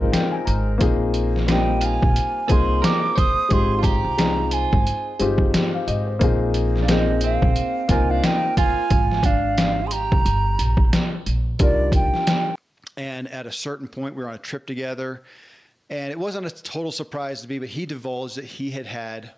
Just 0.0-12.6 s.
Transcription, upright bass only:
0, 0, Header, 1, 2, 480
1, 0, Start_track
1, 0, Tempo, 674157
1, 580, Time_signature, 4, 2, 24, 8
1, 8941, End_track
2, 0, Start_track
2, 0, Title_t, "Upright bass"
2, 0, Program_c, 0, 32
2, 337, Note_on_c, 0, 32, 99
2, 549, Note_off_c, 0, 32, 0
2, 579, Note_on_c, 0, 34, 100
2, 1412, Note_off_c, 0, 34, 0
2, 1443, Note_on_c, 0, 34, 92
2, 1529, Note_off_c, 0, 34, 0
2, 1780, Note_on_c, 0, 36, 93
2, 1991, Note_off_c, 0, 36, 0
2, 2499, Note_on_c, 0, 32, 103
2, 2835, Note_off_c, 0, 32, 0
2, 2880, Note_on_c, 0, 36, 84
2, 3303, Note_off_c, 0, 36, 0
2, 3365, Note_on_c, 0, 32, 95
2, 3450, Note_off_c, 0, 32, 0
2, 3703, Note_on_c, 0, 31, 85
2, 3913, Note_off_c, 0, 31, 0
2, 4183, Note_on_c, 0, 32, 87
2, 4392, Note_off_c, 0, 32, 0
2, 4424, Note_on_c, 0, 34, 104
2, 5255, Note_off_c, 0, 34, 0
2, 5283, Note_on_c, 0, 34, 97
2, 5369, Note_off_c, 0, 34, 0
2, 5619, Note_on_c, 0, 36, 88
2, 5831, Note_off_c, 0, 36, 0
2, 6342, Note_on_c, 0, 32, 101
2, 7174, Note_off_c, 0, 32, 0
2, 7206, Note_on_c, 0, 36, 87
2, 7290, Note_off_c, 0, 36, 0
2, 7301, Note_on_c, 0, 31, 96
2, 7512, Note_off_c, 0, 31, 0
2, 7539, Note_on_c, 0, 34, 94
2, 7751, Note_off_c, 0, 34, 0
2, 8020, Note_on_c, 0, 34, 88
2, 8231, Note_off_c, 0, 34, 0
2, 8259, Note_on_c, 0, 36, 90
2, 8595, Note_off_c, 0, 36, 0
2, 8941, End_track
0, 0, End_of_file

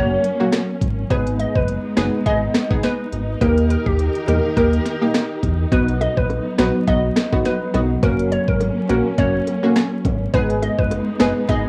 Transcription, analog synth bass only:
0, 0, Header, 1, 2, 480
1, 0, Start_track
1, 0, Key_signature, 5, "minor"
1, 0, Tempo, 576923
1, 919, Time_signature, 4, 2, 24, 8
1, 9725, End_track
2, 0, Start_track
2, 0, Title_t, "Analog synth bass"
2, 0, Program_c, 0, 38
2, 0, Note_on_c, 0, 30, 99
2, 147, Note_off_c, 0, 30, 0
2, 679, Note_on_c, 0, 32, 95
2, 866, Note_off_c, 0, 32, 0
2, 920, Note_on_c, 0, 32, 105
2, 1212, Note_off_c, 0, 32, 0
2, 1295, Note_on_c, 0, 30, 93
2, 1482, Note_off_c, 0, 30, 0
2, 1639, Note_on_c, 0, 30, 88
2, 1744, Note_off_c, 0, 30, 0
2, 1880, Note_on_c, 0, 32, 94
2, 2067, Note_off_c, 0, 32, 0
2, 2599, Note_on_c, 0, 32, 91
2, 2787, Note_off_c, 0, 32, 0
2, 2839, Note_on_c, 0, 39, 105
2, 3131, Note_off_c, 0, 39, 0
2, 3215, Note_on_c, 0, 39, 100
2, 3402, Note_off_c, 0, 39, 0
2, 3559, Note_on_c, 0, 40, 93
2, 3664, Note_off_c, 0, 40, 0
2, 3800, Note_on_c, 0, 39, 102
2, 3987, Note_off_c, 0, 39, 0
2, 4519, Note_on_c, 0, 40, 90
2, 4706, Note_off_c, 0, 40, 0
2, 4759, Note_on_c, 0, 35, 107
2, 5052, Note_off_c, 0, 35, 0
2, 5135, Note_on_c, 0, 34, 88
2, 5322, Note_off_c, 0, 34, 0
2, 5479, Note_on_c, 0, 34, 89
2, 5584, Note_off_c, 0, 34, 0
2, 5719, Note_on_c, 0, 35, 91
2, 5907, Note_off_c, 0, 35, 0
2, 6440, Note_on_c, 0, 35, 94
2, 6627, Note_off_c, 0, 35, 0
2, 6680, Note_on_c, 0, 30, 106
2, 6972, Note_off_c, 0, 30, 0
2, 7056, Note_on_c, 0, 32, 99
2, 7242, Note_off_c, 0, 32, 0
2, 7400, Note_on_c, 0, 34, 94
2, 7505, Note_off_c, 0, 34, 0
2, 7640, Note_on_c, 0, 30, 93
2, 7827, Note_off_c, 0, 30, 0
2, 8359, Note_on_c, 0, 32, 98
2, 8546, Note_off_c, 0, 32, 0
2, 8599, Note_on_c, 0, 32, 110
2, 8892, Note_off_c, 0, 32, 0
2, 8975, Note_on_c, 0, 30, 87
2, 9162, Note_off_c, 0, 30, 0
2, 9321, Note_on_c, 0, 30, 95
2, 9425, Note_off_c, 0, 30, 0
2, 9560, Note_on_c, 0, 32, 92
2, 9725, Note_off_c, 0, 32, 0
2, 9725, End_track
0, 0, End_of_file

